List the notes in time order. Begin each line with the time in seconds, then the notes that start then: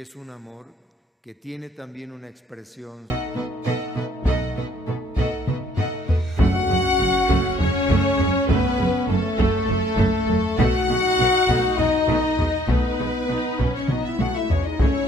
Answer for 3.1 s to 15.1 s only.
Already playing: A3 D#4 A4 D#5 F#5
3.35 B2 A4 B4 D#5
3.64 B2 A4 D#5 F#5
3.96 B2 A4 B4 D#5
4.25 B1 B2 A4 D#5 F#5, taiko, reverse cymbal
4.56 B2 A4 B4 D#5
4.86 B2 A4 B4
5.16 B2 A4 D#5 F#5, taiko
5.47 B2 A4 B4 D#5, taiko mid
5.76 B2 A4 D#5 F#5, taiko low-mid
6.08 B2 A4 B4 D#5, taiko low
6.37 F#1 F#2 A3 C#4 F#4 F#5, taiko, sub drop
6.68 F#1 F#2 G#3
6.99 F#1 F#2 A3
7.29 F#1 F#2 A3, taiko
7.58 F#1 F#2 G#3 C#4 C#5, taiko low
7.89 F#1 F#2 A3, taiko
8.17 F#1 F#2 G#3, taiko low
8.47 F#1 F#2 A3 B3 B4, taiko
8.78 F#1 F#2 G#3
9.08 F#1 F#2 A3 A4
9.37 F#1 F#2 A3, taiko
9.68 F#1 F#2 A3, taiko low
9.97 F#1 F#2 A3, taiko
10.28 F#1 F#2 A3, taiko low
10.58 B1 B2 A3 D#4 F#4 F#5, taiko
10.88 B1 B2 G#3
11.18 B1 B2 A3
11.48 B1 B2 A3, taiko
11.77 B1 B2 G#3 D#4 D#5, taiko low
12.08 B1 B2 A3, taiko
12.38 B1 B2 G#3, taiko low
12.68 B1 B2 A3 B3 B4, taiko
12.99 B1 B2 G#3
13.29 B1 B2 D#4
13.59 B1 B2 C#4, taiko
13.74 C#4 C#5
13.88 B1 B2 B3 D#4 D#5, taiko mid
14.03 E4 E5
14.19 B1 B2 A3 F#4 F#5, taiko high
14.36 E4 E5
14.50 B1 B2 G#3 C#4 C#5, taiko low
14.65 D#4 D#5
14.80 C#2 C#3 A3 C#4 E4 C#5, taiko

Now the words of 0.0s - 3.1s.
es un amor que tiene también una expresión